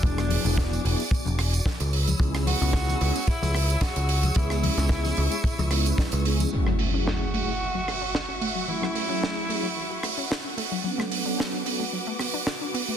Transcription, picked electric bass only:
X:1
M:4/4
L:1/16
Q:1/4=111
K:F#m
V:1 name="Picked electric bass" clef=bass
E,,,2 z E,,,2 z E,,, z2 E,,,2 z2 C,,2 z | C,,2 z C,,2 z C,, z2 C,,2 z2 C,,2 z | C,,2 z C,,2 z C,, z2 C,,2 z2 C,,2 z | z16 |
z16 | z16 |]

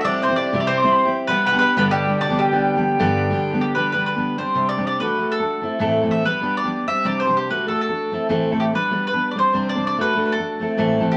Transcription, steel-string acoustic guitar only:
X:1
M:4/4
L:1/16
Q:"Swing" 1/4=193
K:G
V:1 name="Steel-string acoustic guitar"
[G,CEG]3 [CEG]3 [C,G,CEG]4 [G,CEG]3 [CEG]3 | [G,B,DG]3 [G,B,DG]3 [G,,D,G,B,DG]4 [G,B,DG]3 [G,B,DG]3 | [G,B,DG]3 [G,B,DG]3 [G,,D,G,B,DG]4 [G,B,DG]3 [G,B,DG]3 | [G,B,DG]2 [G,B,DG]3 [G,B,DG]3 [G,CDG]2 [C,G,CDG]3 [C,G,CDG]3 |
[A,DFA]2 [A,DFA]3 [DFA]3 [A,CEA]2 [A,,E,A,CEA]3 [A,,E,A,CEA]3 | [G,B,DG]2 [G,B,DG]3 [G,B,DG]3 [G,CDG]2 [C,G,CDG]3 [C,G,CDG]3 | [A,DFA]2 [A,DFA]3 [DFA]3 [A,CEA]2 [A,,E,A,CEA]3 [A,,E,A,CEA]3 | [G,B,DB]2 [G,B,DB]3 [G,B,DB]3 [G,CDc]2 [C,G,CDc]3 [C,G,CDc]3 |
[A,DFA]2 [A,DFA]3 [DFA]3 [A,CEA]2 [A,,E,A,CEA]3 [A,,E,A,CEA]3 |]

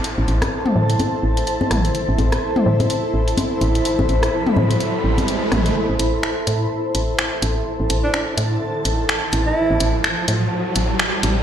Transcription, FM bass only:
X:1
M:4/4
L:1/16
Q:"Swing 16ths" 1/4=126
K:Am
V:1 name="FM bass" clef=bass
z A,,, A,,,2 z2 A,,2 z2 A,,,2 z2 A,,,2 | z A,,, A,,,2 z2 A,,2 z2 A,,,2 z2 A,,,2 | z A,,, A,,,2 z2 A,,2 z2 A,,,2 z2 A,,,2 | z A,,, A,,,2 z2 A,,2 z2 A,,,2 z2 A,,,2 |
z A,,, A,,,2 z2 A,,2 z2 A,,,2 z2 A,,,2 | z A,,, A,,,2 z2 A,,2 z2 A,,,2 z2 A,,,2 |]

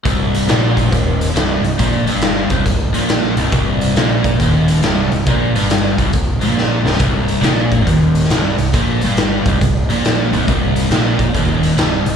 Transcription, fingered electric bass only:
X:1
M:4/4
L:1/8
Q:"Swing" 1/4=138
K:Cm
V:1 name="Fingered electric bass" clef=bass
C,,,2 B,,,2 E,,,2 C,,, C,,, | B,,, G,,,2 C,,, C,,, B,,,2 C,,, | C,,,2 B,,,2 E,,,2 C,,, C,,, | B,,, G,,,2 C,,, C,,, B,,,2 C,,, |
C,,,2 B,,,2 E,,,2 C,,, C,,, | B,,, G,,,2 C,,, C,,, B,,,2 C,,, | C,,,2 B,,,2 E,,,2 C,,, C,,, |]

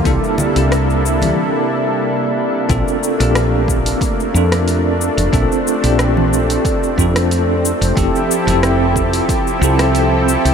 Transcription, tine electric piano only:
X:1
M:4/4
L:1/16
Q:"Swing 16ths" 1/4=91
K:Bblyd
V:1 name="Tine electric piano"
[B,DEA]3 [B,DEG]4- [B,DEG] z8 | [CDFA]3 [CDFG]6- [CDFG] [CDFA]6 | [CDFA]3 [CDFG]6- [CDFG] [CDFA]6 | [CEGA]3 [CEGA]6- [CEGA] [CEGA]6 |]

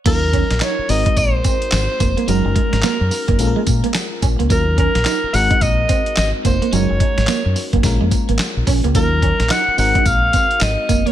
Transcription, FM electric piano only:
X:1
M:4/4
L:1/8
Q:"Swing 16ths" 1/4=108
K:Ebdor
V:1 name="FM electric piano"
[G,DEFB]3 [A,CEGB]4- [A,CEGB] | [A,DEGB]4 [A,B,DF=AB]4 | [G,DEFB]3 [A,CEGB]4- [A,CEGB] | [A,DEGB]4 [A,B,DFB]4 |
[G,DEFB]3 [A,CEGB]4- [A,CEGB] |]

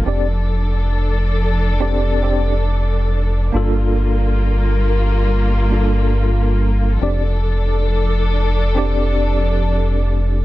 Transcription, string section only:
X:1
M:4/4
L:1/8
Q:"Swing 16ths" 1/4=69
K:Fmix
V:1 name="String section"
[F,DA]8 | [G,B,F]8 | [F,DA]8 |]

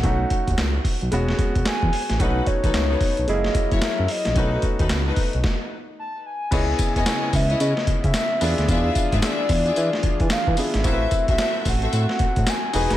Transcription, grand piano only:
X:1
M:4/4
L:1/8
Q:"Swing 16ths" 1/4=111
K:E
V:1 name="Grand piano"
[A,CDF]4 [G,B,CF]4 | [A,CDF]4 [G,^A,CEG]4 | [A,CDF]4 z4 | [B,CEG]6- [B,CEG] [B,=D=FG]- |
[B,=D=FG]6- [B,DFG] [B,DFG] | [=CEF^AB]6- [CEFAB] [DFGB] |]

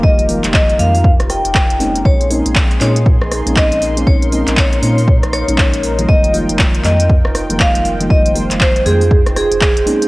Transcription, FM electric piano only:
X:1
M:4/4
L:1/16
Q:"Swing 16ths" 1/4=119
K:Bbdor
V:1 name="FM electric piano" clef=bass
[E,F,G,A,B,]2 [E,F,G,A,B,]4 [E,F,G,A,B,] z6 z [A,B,CDE]2- | [A,B,CDE]2 [A,B,CDE]4 [A,B,CDE] z4 [A,B,CDE]4 [A,B,CDE]- | [A,B,CDE]2 [A,B,CDE]4 [A,B,CDE] z4 [A,B,DE]4 [E,F,G,A,B,]- | [E,F,G,A,B,]2 [E,F,G,A,B,]4 [E,F,G,A,B,] z4 [E,F,G,A,B,]4 [E,F,G,A,B,]- |
[E,F,G,A,B,]2 [E,F,G,A,B,]4 [E,F,G,A,B,] z6 z [A,B,CDE]2 |]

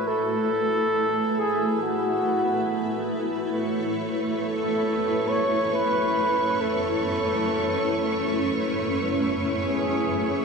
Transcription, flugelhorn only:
X:1
M:4/4
L:1/8
Q:1/4=69
K:A
V:1 name="Flugelhorn"
A3 G F3 z | z2 A2 c B2 A- | A4- A z G2 |]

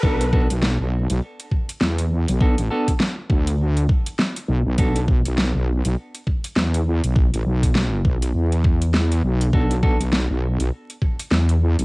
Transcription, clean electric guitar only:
X:1
M:4/4
L:1/8
Q:"Swing 16ths" 1/4=101
K:Bm
V:1 name="Clean electric guitar"
[B,DFA] [B,DFA] z6 | [B,DFA] [B,DFA] z6 | [B,DFA] z6 z | z8 |
[B,DFA] [B,DFA] z6 |]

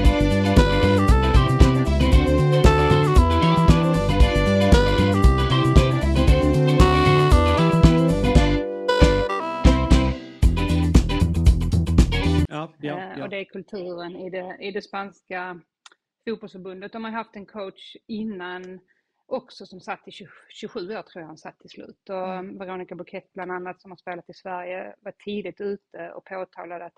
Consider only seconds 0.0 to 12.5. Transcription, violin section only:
X:1
M:4/4
L:1/16
Q:"Swing 16ths" 1/4=116
K:Em
V:1 name="Violin section"
[Dd]6 z6 [Cc] [Dd] [Ee] [Cc] | [Cc]6 z6 [B,B] [Cc] [Dd] [B,B] | [Dd]6 z6 [Cc] [Dd] [Ee] [Cc] | [Cc]6 z6 [B,B] [Cc] [Dd] [B,B] |
[Dd]2 z3 [Dd]2 z3 [Cc]2 [Cc]2 z2 | z16 |]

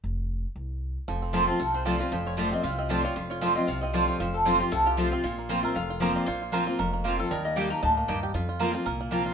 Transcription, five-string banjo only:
X:1
M:4/4
L:1/8
Q:"Swing" 1/4=231
K:Fmix
V:1 name="Five-string banjo"
z8 | F, C F C F C F F | F, C F C F C F F | F F F C F C F F |
F2 F F F F F C | F B, F B F F B B, | F F B B, B B, F F | G, B, G B, E B, E G |
F F B B, B B, F F |]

